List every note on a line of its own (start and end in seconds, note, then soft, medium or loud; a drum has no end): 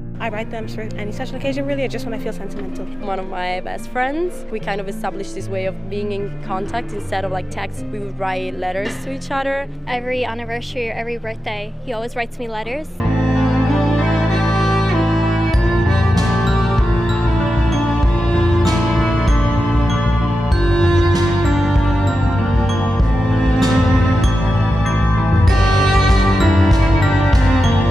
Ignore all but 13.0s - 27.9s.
13.04 15.50 A1 medium
13.04 14.60 A2 medium
13.04 13.71 C4 medium
13.04 15.52 E4 medium
13.04 15.52 C5 medium
13.04 15.52 G5 medium
13.04 15.52 A5 medium
13.35 14.59 E3 medium
13.67 14.28 G3 soft
13.67 14.02 D4 medium
13.98 14.90 C4 medium
13.98 14.30 E4 medium
14.30 15.54 G3 soft
14.30 14.95 G4 medium
14.60 15.22 E3 soft
14.92 15.54 C4 soft
14.92 15.58 E4 medium
15.23 15.54 E3 medium
15.53 17.99 A#1 medium
15.53 17.10 A#2 medium
15.53 22.96 F3 medium
15.53 15.86 F4 medium
15.53 22.96 D5 medium
15.53 20.48 A5 medium
15.53 18.01 A#5 medium
15.53 16.16 A6 medium
15.53 kick medium
15.53 floor tom medium
15.85 17.09 D3 soft
15.85 16.16 G4 medium
15.85 mid tom medium
16.01 floor tom medium
16.16 16.77 A3 soft
16.16 16.82 G4 medium
16.16 snare medium
16.47 17.40 D4 soft
16.47 17.08 F6 medium
16.47 floor tom medium
16.78 18.34 A3 medium
16.78 17.29 F4 medium
16.78 kick medium
16.78 floor tom medium
17.09 17.71 D3 medium
17.09 17.72 F6 medium
17.25 17.75 E4 medium
17.25 floor tom medium
17.40 18.96 D4 medium
17.56 floor tom medium
17.72 18.33 D3 soft
17.72 18.06 D4 medium
17.72 18.34 D6 medium
18.03 20.48 A#1 medium
18.03 19.59 A#2 medium
18.03 18.65 F4 medium
18.03 20.49 C6 medium
18.03 kick medium
18.03 floor tom medium
18.34 19.57 D3 medium
18.34 mid tom medium
18.49 floor tom medium
18.65 19.26 A3 soft
18.65 19.31 E4 medium
18.65 19.28 E6 medium
18.65 snare medium
18.96 19.89 D4 soft
18.96 floor tom medium
19.28 20.52 A3 medium
19.28 20.22 D4 medium
19.28 19.88 D6 medium
19.28 kick medium
19.28 floor tom medium
19.58 20.20 D3 soft
19.74 floor tom medium
19.90 20.52 D4 medium
19.90 20.52 D6 medium
20.05 floor tom medium
20.21 20.52 D3 medium
20.51 22.96 G1 medium
20.51 22.07 G2 medium
20.51 21.47 F4 loud
20.51 25.44 G5 medium
20.51 22.97 A#5 medium
20.51 21.14 G6 medium
20.51 kick medium
20.51 floor tom medium
20.83 22.06 F3 soft
20.83 mid tom medium
20.98 floor tom medium
21.14 21.75 A#3 medium
21.14 snare medium
21.45 22.37 D4 medium
21.45 22.08 D4 medium
21.45 22.06 F6 medium
21.45 floor tom medium
21.76 23.00 A#3 medium
21.76 kick medium
21.76 floor tom medium
22.07 22.68 F3 soft
22.07 22.38 C4 medium
22.07 22.69 F6 medium
22.22 floor tom medium
22.38 23.03 A#3 medium
22.38 23.00 D4 medium
22.53 floor tom medium
22.69 23.00 F3 medium
22.69 23.31 D6 medium
22.99 25.44 A1 medium
22.99 24.55 A2 medium
22.99 24.87 C4 medium
22.99 25.46 E4 medium
22.99 25.46 C5 medium
22.99 25.46 A5 medium
22.99 kick medium
22.99 floor tom medium
23.31 24.53 E3 soft
23.46 floor tom medium
23.61 24.23 G3 medium
23.61 24.24 E6 medium
23.61 snare medium
23.77 mid tom medium
23.92 24.84 C4 medium
23.92 floor tom medium
24.23 25.48 G3 soft
24.23 24.85 D6 medium
24.23 kick medium
24.23 floor tom medium
24.55 25.16 E3 medium
24.70 floor tom medium
24.85 25.48 C4 medium
24.85 25.48 D6 medium
25.01 floor tom medium
25.17 25.48 E3 medium
25.32 mid tom medium
25.48 26.06 G1 medium
25.48 27.03 G2 medium
25.48 27.90 F3 medium
25.48 26.42 G4 loud
25.48 27.90 D5 medium
25.48 27.90 G5 medium
25.48 27.90 A#5 medium
25.48 26.10 A#6 medium
25.48 kick loud
25.48 snare soft
25.48 floor tom medium
25.48 crash loud
25.79 27.33 D3 medium
25.94 floor tom medium
26.09 26.67 G2 medium
26.09 27.64 F3 medium
26.09 kick medium
26.09 snare soft
26.40 27.33 D4 medium
26.40 27.05 E4 medium
26.40 27.01 F6 medium
26.40 floor tom medium
26.40 mid tom medium
26.71 27.29 G1 medium
26.71 27.90 A#3 medium
26.71 kick loud
26.71 snare medium
26.87 floor tom medium
27.02 27.34 D4 medium
27.02 27.90 G4 medium
27.02 27.64 F6 medium
27.33 27.48 G1 medium
27.33 27.67 C4 medium
27.33 27.90 D4 medium
27.33 kick loud
27.33 snare medium
27.33 floor tom medium
27.33 mid tom medium
27.64 27.90 G1 medium
27.64 27.90 F3 medium
27.64 27.90 A#3 medium
27.64 27.90 D6 medium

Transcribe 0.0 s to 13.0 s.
I write them for any special occasion, really, or just when I feel sentimental. One of my best friends, we kind of established this way of being in contact instead of like text. We would write letters to each other. Every anniversary or every birthday, he always writes me letters.